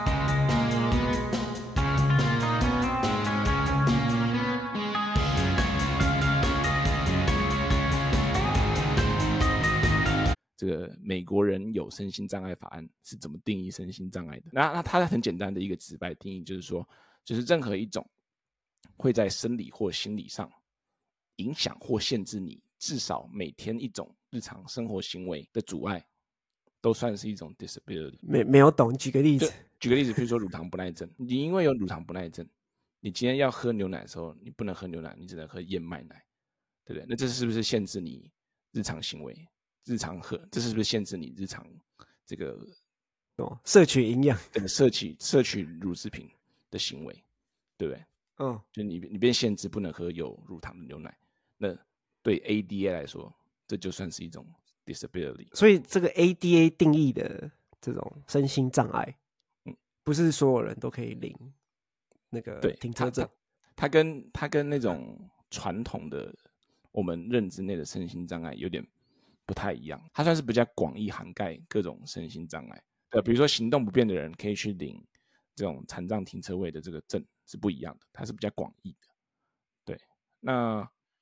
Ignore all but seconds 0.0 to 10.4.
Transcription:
0.06 C#2 C#3 G#3, kick, closed hi-hat
0.28 C#2 C#3 G#3, closed hi-hat
0.49 A#2 A#3, snare, closed hi-hat
0.71 closed hi-hat
0.92 B2 B3, kick, closed hi-hat
1.13 closed hi-hat
1.33 snare, closed hi-hat
1.55 closed hi-hat
1.76 C#2 C#3 C#4, kick, closed hi-hat
1.97 C#2 C#3, closed hi-hat
2.10 F4
2.19 A#2 A#3, snare, closed hi-hat
2.40 D#4, closed hi-hat
2.61 B2 B3 C#4, kick, closed hi-hat
2.82 C4, closed hi-hat
3.03 G#2 G#3, snare, closed hi-hat
3.24 C#4, closed hi-hat
3.45 C#2 C#3 C#4, kick, closed hi-hat
3.66 C#2 C#3 C#4, closed hi-hat
3.87 A#2 A#3, snare, closed hi-hat
4.09 closed hi-hat
4.33 B3
4.75 G#3
4.95 G#4
5.15 C#2 C#3 G#3 C#4 F4, kick, crash
5.37 F#2 C#3 G#3 C#4 F4, closed hi-hat
5.58 C#2 C#3 G#3 C#4 F4 C#5, kick, snare, closed hi-hat
5.79 C#3 G#3 C#4 F4, closed hi-hat
6.00 C#2 C#3 G#3 C#4 F4 F5, kick, closed hi-hat
6.21 C#2 C#3 G#3 C#4 F4 F5, closed hi-hat
6.42 C#2 C#3 G#3 C#4 F4 C#5, kick, snare, closed hi-hat
6.64 C#2 C#3 G#3 C#4 F4 D#5, closed hi-hat
6.85 C#2 C#3 G#3 C#4 F4, kick, closed hi-hat
7.06 F#2 C#3 G#3 C#4 F4, closed hi-hat
7.28 C#2 C#3 G#3 C#4 F4 C#5, kick, snare, closed hi-hat
7.50 C#3 G#3 C#4 F4, closed hi-hat
7.70 C#2 C#3 G#3 C#4 F4 C#5, kick, closed hi-hat
7.91 C#2 C#3 G#3 C#4 F4, closed hi-hat
8.13 C#2 C#3 G#3 C#4 F4, kick, snare, closed hi-hat
8.34 G#1 G#2 D#3 G#3 C4 D#4 G#4, closed hi-hat
8.55 G#1 G#2 D#3 G#3 C4, kick, closed hi-hat
8.59 D#4
8.75 C#2 G#2 D#3 G#3 C4, closed hi-hat
8.80 D#4
8.97 G#1 G#2 D#3 G#3 C4 D#4 C5, kick, snare, closed hi-hat
9.20 G#2 D#3 G#3 C4 D#4, closed hi-hat
9.40 G#1 G#2 D#3 G#3 C4 D#4 D#5, kick, closed hi-hat
9.61 G#1 G#2 D#3 G#3 C4 D#4 D#5, closed hi-hat
9.83 G#1 G#2 D#3 G#3 C4 D#4 D#5, kick, snare, closed hi-hat
10.04 G#1 G#2 D#3 G#3 C4 D#4 F5, closed hi-hat
10.25 G#1 G#2 D#3 G#3 C4 D#4, kick, closed hi-hat

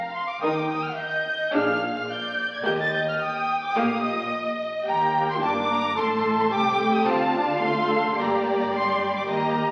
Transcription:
Already playing: F5 A#5
0.13 C6
0.28 D6
0.42 D#2 D#3 D#4 A#4 G5 D#6
0.56 D6
0.70 D#6
0.84 F6
0.97 D#5 G6
1.53 A#1 A#2 D4 G#4 F5 F6
1.96 F6
2.10 D5 G6
2.54 G#6
2.65 D#2 A#3 G4 D#5 G6
2.81 A6
2.94 G6
3.08 F6
3.21 G5 D#6
3.64 D6
3.76 A#1 A#2 A#3 G4 F5 D#6
4.04 D#5
4.87 D#2 A#3 G4 G5 A#5
5.30 C6
5.42 G1 G2 D4 A5 D6
5.70 A#5
5.97 A1 A2 A3 A4 A5 C6
6.39 C6
6.52 C2 C3 A3 G4 G5 D6
6.94 D#6
7.06 D2 D3 C4 F4 F5 A5
7.35 D4 F5
7.61 A3 F4 C6
7.90 A4
8.17 G1 G2 A#3 G4 D5 A#5
8.60 A#5
8.72 G3 G4 C6
9.16 D6
9.28 D#2 A#3 G4 D#5 A#5

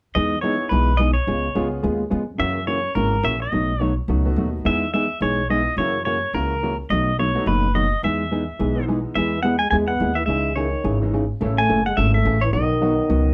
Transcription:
0.15 E2 E3 G#3 B3 D#4 G#4 D#5
0.41 E3 G#3 B3 D#4 E4 G#4 C#5
0.69 B1 E3 G#3 B3 D#4 G#4 B4
0.97 E3 G#3 B3 D#4 G#4 D#5
1.14 C#5
1.27 C#2 C#3 G#3 B3 F4 G#4
1.55 C#2 C#3 G#3 B3 C#4 F4 G#4
1.83 D#2 C#3 G#3 B3 F4 G#4
2.10 F2 C#3 G#3 B3 F4 G#4
2.38 F#2 C#3 E3 A#3 C#4 E4 F#4 E5
2.67 C#3 E3 A#3 C#4 F#4 C#5
2.95 G#1 C#3 E3 A#3 C#4 F#4 A#4
3.23 A#1 C#3 E3 A#3 C#4 F#4 E5
3.42 D#5
3.52 B1 B2 F#3 A3 D#4 F#4
3.80 B2 F#3 A3 D#4 F#4
4.08 C#2 B2 F#3 A3 D#4 F#4
4.25 A3 B3 D#4 F#4
4.36 D#2 B2 F#3 A3 D#4 F#4
4.65 E2 E3 G#3 B3 D#4 E4 G#4 E5
4.94 E3 G#3 B3 D#4 G#4 E5
5.21 B1 E3 G#3 B3 D#4 G#4 C#5
5.50 E3 G#3 B3 D#4 E4 G#4 D#5
5.77 F#2 C#3 E3 F#3 A#3 C#4 E4 F#4 C#5
6.05 C#3 E3 A#3 C#4 F#4 C#5
6.33 C#2 C#3 E3 A#3 C#4 F#4 A#4
6.63 C#3 E3 A#3 C#4 F#4
6.90 B1 B2 F#3 A3 D#4 F#4 D#5
7.19 B2 F#3 A3 D#4 F#4 C#5
7.34 F#3 A3 B3 D#4
7.46 F#1 B2 F#3 A3 D#4 F#4 B4
7.75 B2 F#3 A3 D#4 F#4 D#5
8.03 E2 E3 G#3 B3 D#4 G#4 E5
8.31 E3 G#3 B3 D#4 G#4
8.59 B1 E3 G#3 B3 D#4 G#4
8.76 E3 G#3 B3 D#4
8.88 E3 G#3 B3 D#4 G#4
9.15 E2 E3 G#3 B3 E4 G#4 E5
9.43 E3 G#3 B3 E4 G#4 F#5
9.59 G#3 G#5
9.70 E2 E3 G#3 B3 E4 G#4 G#5
9.86 B3 F#5
10.00 D#2 E3 G#3 B3 E4 G#4
10.15 E3 E5
10.25 C#2 C#3 E3 G#3 E5
10.29 D#4 G#4
10.55 C#3 D#3 E3 D#4 G#4 C#5
10.84 G#1 C#3 E3 D#4 G#4
11.02 E3 G#3 C#4 D#4
11.13 C#3 E3 D#4 G#4
11.41 A1 C#3 E3 A3 C#4 E4 A4
11.58 A3 G#5
11.69 F#1 C#3 E3 A3 C#4 A4
11.86 G#3 F#5
11.97 G#1 C#3 E3 A3 C#4 A4 E5
12.14 A3 E5
12.25 A1 C#3 E3 A3 C#4 A4
12.41 E3 C#5
12.53 B1 B2 D#3 F#3 B3 D#4 F#4 D#5
12.81 B2 F#3 B3 D#4 F#4
13.09 C#2 B2 F#3 B3 D#4 F#4

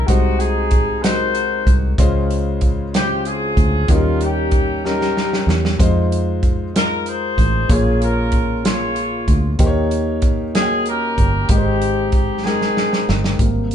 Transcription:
Already playing: G#3 E4 A#4
0.06 C2 C3 G#3 D#4 F#4 C5, kick, closed hi-hat
0.39 D#4 G#4, closed hi-hat
0.71 kick, closed hi-hat
1.02 G#3 D#4 F#4 A#4 C5, snare, closed hi-hat
1.35 closed hi-hat
1.66 C2, kick, closed hi-hat
1.98 C#2 C#3 G#3 C#4 F4 C5, kick, closed hi-hat
2.31 closed hi-hat
2.61 kick, closed hi-hat
2.93 C#3 G#3 E4 G4 C5, snare, closed hi-hat
3.01 F4
3.25 C4 F4 G#4, closed hi-hat
3.57 D2, kick, closed hi-hat
3.88 D#2 D#3 F#3 A#3 C#4 D#4 F4 A#4, kick, closed hi-hat
3.95 G3
4.21 A#3 C#4 G4, closed hi-hat
4.51 kick, closed hi-hat
4.84 G3 C#4 D#4 G4 A#4, snare
5.01 snare
5.17 snare
5.33 snare
5.47 E2, snare
5.65 snare
5.79 F2 G#3 D#4 F4 C5, kick, closed hi-hat
6.12 closed hi-hat
6.43 kick, closed hi-hat
6.74 G#3 D#4 F4 A#4, snare, closed hi-hat
7.06 D#4 G#4 C5, closed hi-hat
7.38 A1, kick, closed hi-hat
7.69 A#1 A#2 A#3 C#4 F4 G#4 C#5, kick, closed hi-hat
8.02 C#4 F4 A#4, closed hi-hat
8.32 kick, closed hi-hat
8.64 A#3 F4 G#4 C#5 C6, snare, closed hi-hat
8.96 closed hi-hat
9.28 D2, kick, closed hi-hat
9.59 D#2 D#3 A#3 D#4 G4 C5, kick, closed hi-hat
9.66 C#5
9.91 closed hi-hat
10.22 kick, closed hi-hat
10.54 A#3 D#4 F#4 G#4 C#5, snare, closed hi-hat
10.62 G5
10.86 A#4, closed hi-hat
10.90 C#4 G4
11.18 G1, kick, closed hi-hat
11.49 G#1 G#2 G#3 C4 D#4 G4 A#4, kick, closed hi-hat
11.58 C5
11.82 closed hi-hat
12.12 G4, kick, closed hi-hat
12.44 G#3 C4 D#4 G#4 A#4 G5, snare
12.62 snare
12.77 snare
12.93 snare
13.09 G1, snare
13.24 snare
13.39 G#1 C3 G3 A#3, kick, closed hi-hat
13.71 closed hi-hat

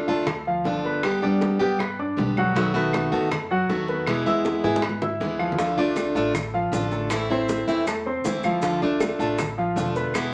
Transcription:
0.08 D2 A3 D4 F4 A4 A5, high bongo, high conga
0.26 muted steel-string acoustic guitar stroke, high bongo, high conga, low conga, claves
0.46 F3 F4 F5, high conga
0.64 G1 D3 A3 D4 F4, high bongo, low bongo, high conga
0.84 B3 B4 B5, high bongo, high conga
1.03 D3 G3 B3 G4, high bongo, high conga, claves
1.22 G3 B3 D4 G4 D5 D6, high bongo, high conga
1.41 high bongo, high conga
1.59 G2 G3 B3 G4 G5, high bongo
1.79 B3 B4 B5, muted steel-string acoustic guitar stroke, high bongo, high conga, claves
1.99 D4 D5 D6, high conga
2.17 B1 D3 G3 B3 G4, high bongo, low bongo, high conga
2.37 F#3 F#4 F#5, high bongo, high conga, claves
2.54 B2 D#3 F#3 A3 B3 F#4 F#5, high bongo, high conga
2.74 D#3 A3 B3 F#4 B4 B5, high bongo, high conga
2.93 high bongo, high conga, claves
3.12 F#2 D#3 A3 B3 F#4 A4 A5, high bongo, high conga
3.31 muted steel-string acoustic guitar stroke, high bongo, high conga, low conga, claves
3.51 F#3 F#4 F#5, high conga
3.69 E2 D#3 A3 B3 F#4, high bongo, low bongo, high conga
3.88 B3 B4 B5, high bongo, high conga
4.07 B2 E3 G#3 B3 E4, high bongo, high conga, claves
4.26 E3 G#3 B3 E4 E5 E6, high bongo, high conga
4.45 high bongo, high conga
4.63 G#2 E3 G#3 B3 E4 G#4 G#5, high bongo, high conga
4.76 high conga
4.82 B3 B4 B5, muted steel-string acoustic guitar stroke, high bongo, claves
4.89 high conga
5.02 E4 E5 E6, low conga
5.20 D2 E3 G#3 B3 E4, high bongo, low bongo
5.39 F3 F4 F5, high bongo, claves
5.52 low conga
5.59 D3 F3 A3 D4 F4 F5, high bongo, high conga, maracas
5.77 A3 D4 F4 D5 D6, high bongo, high conga
5.96 high bongo, high conga, claves, maracas
6.15 A1 A3 D4 F4 A4 A5, high bongo, high conga, maracas
6.34 muted steel-string acoustic guitar stroke, high bongo, high conga, low conga, claves, maracas
6.54 F3 F4 F5, high conga
6.72 A1 D3 A3 D4 F4, high bongo, low bongo, high conga, maracas
6.91 A3 A4 A5, high bongo, high conga, maracas
7.10 E3 A3 C4 E4, high bongo, high conga, claves, maracas
7.30 A3 C4 E4 C5 C6, high bongo, high conga
7.49 high bongo, high conga, maracas
7.68 E2 E3 A3 C4 E4 E5, high bongo, maracas
7.86 A3 A4 A5, muted steel-string acoustic guitar stroke, high bongo, high conga, claves, maracas
8.06 C4 C5 C6, high conga
8.24 D2 E3 A3 C4 E4, high bongo, low bongo, high conga, maracas
8.43 F3 F4 F5, high bongo, high conga, claves, maracas
8.62 D3 F3 A3 D4 F4 F5, high bongo, high conga, maracas
8.82 A3 D4 F4 D5 D6, high bongo, high conga
9.00 high bongo, high conga, claves, maracas
9.19 A1 A3 D4 F4 A4 A5, high bongo, high conga, maracas
9.38 muted steel-string acoustic guitar stroke, high bongo, high conga, low conga, claves, maracas
9.58 F3 F4 F5, high conga
9.76 E1 D3 A3 D4 F4, high bongo, low bongo, high conga, maracas
9.96 B3 B4 B5, high bongo, high conga, maracas
10.14 B2 E3 G#3 B3 E4, high bongo, high conga, claves, maracas

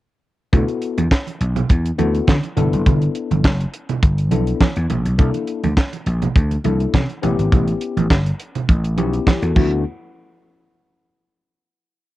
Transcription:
0.53 D2 B3 E4 F#4 A4, kick, closed hi-hat, muted conga, low conga
0.68 closed hi-hat
0.82 closed hi-hat
0.98 E2, closed hi-hat, high conga
1.11 kick, snare, clap
1.27 closed hi-hat, muted conga
1.40 B1, closed hi-hat
1.56 closed hi-hat, low conga
1.69 E2, kick, closed hi-hat, muted conga
1.85 closed hi-hat
1.98 D2 B3 E4 F#4 A4, closed hi-hat, high conga
2.15 closed hi-hat
2.27 D3, kick, snare, clap, high conga
2.43 closed hi-hat, muted conga
2.57 G1 B3 D4 E4 A4, closed hi-hat, high conga, low conga
2.72 F#1, closed hi-hat
2.86 G1, kick, closed hi-hat, muted conga, low conga
3.02 closed hi-hat
3.15 closed hi-hat
3.31 G1, closed hi-hat, high conga
3.44 F#1, kick, snare, clap, muted conga
3.60 closed hi-hat
3.74 closed hi-hat
3.89 closed hi-hat, low conga
4.03 G1, kick, closed hi-hat
4.18 closed hi-hat
4.31 B1 B3 D4 E4 A4, closed hi-hat, high conga
4.47 closed hi-hat
4.61 kick, snare, clap, high conga
4.76 E2, closed hi-hat
4.90 A#1, closed hi-hat, high conga, low conga
5.05 B1, closed hi-hat
5.18 C2 A#3 D4 E4 A4, kick, closed hi-hat, low conga
5.34 closed hi-hat, muted conga
5.47 closed hi-hat
5.64 D2, closed hi-hat, high conga
5.77 kick, snare, clap, muted conga
5.93 closed hi-hat, muted conga
6.06 A#1, closed hi-hat
6.22 closed hi-hat, low conga
6.36 D2, kick, closed hi-hat, muted conga
6.51 closed hi-hat, muted conga
6.64 C2 A#3 D4 E4 A4, closed hi-hat, high conga
6.80 closed hi-hat
6.94 C3, kick, snare, clap, muted conga, high conga
7.09 closed hi-hat
7.22 A1 B3 C#4 E4 G4, closed hi-hat, high conga, low conga
7.38 G#1, closed hi-hat
7.52 A1, kick, closed hi-hat, muted conga, low conga
7.67 closed hi-hat, muted conga
7.81 closed hi-hat
7.97 A1, closed hi-hat, high conga
8.10 G1, kick, snare, clap, muted conga
8.26 closed hi-hat
8.39 closed hi-hat
8.55 closed hi-hat, low conga
8.69 A1, kick, closed hi-hat, muted conga
8.84 closed hi-hat
8.97 B1 B3 C#4 E4 G4, closed hi-hat, high conga
9.13 closed hi-hat
9.27 E4 G4, kick, snare, clap, muted conga, high conga
9.42 E2 F#4 A4, closed hi-hat
9.56 D2 A3 B3 E4 F#4, kick, crash, high conga

